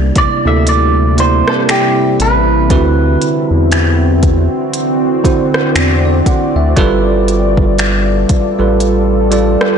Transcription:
Already playing: analog synth bass C2, tine electric piano C3 A#3 E4 D5, ambient pad C3 G3 D4 E4
0.16 analog synth bass D2, clean electric guitar D5, kick, closed hi-hat
0.45 analog synth bass D2, tine electric piano C3 A#3 E4 A4, clean electric guitar E5
0.67 ambient pad C4, clean electric guitar D5, closed hi-hat
1.17 tine electric piano C3 A#3 E4 D5, clean electric guitar C5, closed hi-hat
1.48 clean electric guitar A4, cross-stick
1.69 clean electric guitar G4, finger snap, closed hi-hat
2.20 analog synth bass A1, clean electric guitar B4, closed hi-hat
2.70 analog synth bass D2, tine electric piano D3 C4 E4 F#4 B4, ambient pad D3 C4 F#4 D5, kick, closed hi-hat
3.22 closed hi-hat
3.51 analog synth bass E2, clean electric guitar A4
3.72 finger snap, closed hi-hat
4.23 kick, closed hi-hat
4.73 closed hi-hat
5.24 tine electric piano D3 C4 E4 F#4 C5, kick, closed hi-hat
5.54 cross-stick
5.75 analog synth bass E2, finger snap, closed hi-hat
6.05 tine electric piano D5
6.26 tine electric piano F#5, kick, closed hi-hat
6.56 analog synth bass D2, tine electric piano E5
6.76 analog synth bass G1, tine electric piano G3 F4 A4 B4, ambient pad G3 F4 A4, kick, closed hi-hat
7.28 closed hi-hat
7.57 kick
7.78 finger snap, closed hi-hat
8.29 analog synth bass A1, kick, closed hi-hat
8.59 analog synth bass A1, tine electric piano G3 F4 A4 B4
8.80 closed hi-hat
9.31 tine electric piano G3 F4 A4 D5, closed hi-hat
9.61 cross-stick

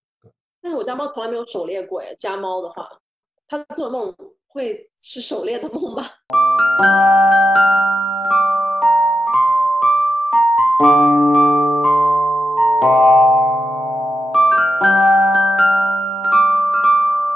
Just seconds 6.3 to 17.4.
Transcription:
Already playing: hammered dulcimer C3
6.33 celesta D6
6.59 celesta F6
6.79 hammered dulcimer G3
6.83 celesta G6
7.32 celesta G6
7.55 celesta F6
8.25 celesta F6
8.30 celesta D6
8.82 celesta A#5
9.27 celesta D6
9.34 celesta C6
9.82 celesta D6
10.33 celesta A#5
10.58 celesta C6
10.80 hammered dulcimer D3, celesta D6
11.35 celesta D6
11.84 celesta C6
12.57 celesta A#5
12.82 hammered dulcimer C3, celesta C6
14.34 celesta D6
14.51 celesta G6
14.58 celesta F6
14.81 hammered dulcimer G3, celesta G6
15.35 celesta G6
15.59 celesta F6
16.24 celesta F6
16.32 celesta D6
16.74 celesta F6
16.84 celesta D6

